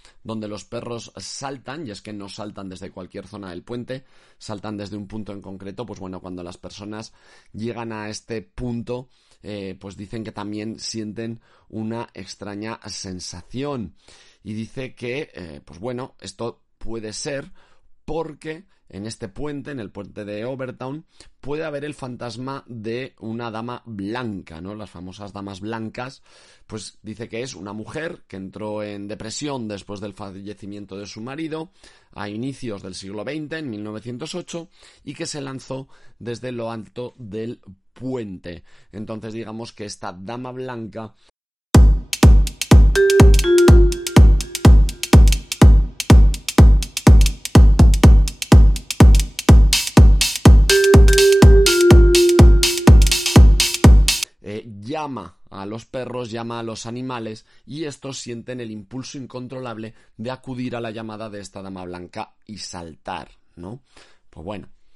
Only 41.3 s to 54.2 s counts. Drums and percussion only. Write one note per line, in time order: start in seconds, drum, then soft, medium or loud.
41.74 kick loud
41.74 closed hi-hat medium
42.13 closed hi-hat medium
42.23 kick loud
42.23 closed hi-hat medium
42.47 closed hi-hat soft
42.61 closed hi-hat medium
42.71 kick loud
42.71 closed hi-hat medium
42.95 closed hi-hat soft
43.10 closed hi-hat medium
43.20 kick loud
43.20 closed hi-hat medium
43.34 closed hi-hat soft
43.39 closed hi-hat medium
43.58 closed hi-hat soft
43.68 kick loud
43.68 closed hi-hat medium
43.92 closed hi-hat soft
44.07 closed hi-hat medium
44.16 kick loud
44.16 closed hi-hat medium
44.41 closed hi-hat soft
44.55 closed hi-hat medium
44.65 kick loud
44.65 closed hi-hat medium
44.89 closed hi-hat soft
45.03 closed hi-hat medium
45.13 kick loud
45.13 closed hi-hat medium
45.28 closed hi-hat soft
45.32 closed hi-hat medium
45.52 closed hi-hat soft
45.61 kick loud
45.61 closed hi-hat medium
46.00 closed hi-hat medium
46.10 kick loud
46.10 closed hi-hat medium
46.34 closed hi-hat soft
46.49 closed hi-hat soft
46.58 kick loud
46.58 closed hi-hat medium
46.83 closed hi-hat soft
46.97 closed hi-hat soft
47.07 kick loud
47.07 closed hi-hat medium
47.21 closed hi-hat soft
47.26 closed hi-hat medium
47.45 closed hi-hat soft
47.55 kick loud
47.55 closed hi-hat medium
47.79 kick medium
47.79 closed hi-hat soft
47.94 closed hi-hat soft
48.03 kick loud
48.03 closed hi-hat medium
48.28 closed hi-hat soft
48.42 closed hi-hat soft
48.52 kick loud
48.52 closed hi-hat medium
48.76 closed hi-hat soft
48.91 closed hi-hat soft
49.00 kick loud
49.00 closed hi-hat medium
49.15 closed hi-hat soft
49.20 closed hi-hat medium
49.39 closed hi-hat soft
49.49 kick loud
49.49 closed hi-hat medium
49.73 open hi-hat loud
49.87 closed hi-hat soft
49.97 kick loud
49.97 closed hi-hat medium
50.21 open hi-hat loud
50.36 closed hi-hat medium
50.45 kick loud
50.45 closed hi-hat medium
50.70 open hi-hat loud
50.84 closed hi-hat soft
50.94 kick loud
50.94 closed hi-hat medium
51.08 closed hi-hat soft
51.13 closed hi-hat medium
51.18 open hi-hat loud
51.32 closed hi-hat soft
51.42 kick loud
51.42 closed hi-hat medium
51.66 open hi-hat loud
51.81 closed hi-hat medium
51.91 kick loud
51.91 closed hi-hat medium
52.15 open hi-hat loud
52.29 closed hi-hat soft
52.39 kick loud
52.39 closed hi-hat medium
52.63 open hi-hat loud
52.78 closed hi-hat soft
52.87 kick loud
52.87 closed hi-hat medium
53.02 closed hi-hat soft
53.07 closed hi-hat medium
53.12 open hi-hat loud
53.26 open hi-hat medium
53.36 kick loud
53.36 closed hi-hat medium
53.60 open hi-hat medium
53.74 closed hi-hat medium
53.84 kick loud
53.84 closed hi-hat medium
54.08 open hi-hat loud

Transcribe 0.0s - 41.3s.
donde los perros saltan, y es que no saltan desde cualquier zona del puente, saltan desde un punto en concreto, pues bueno, cuando las personas llegan a este punto, eh, pues dicen que también sienten una extraña sensación. Y dice que, eh, pues bueno, esto puede ser porque en este puente, en el puente de Overtown, puede haber el fantasma de una dama blanca, ¿no? Las famosas damas blancas, pues dice que es una mujer que entró en depresión después del fallecimiento de su marido a inicios del siglo XX, en 1908, y que se lanzó desde lo alto del puente. Entonces digamos que esta dama blanca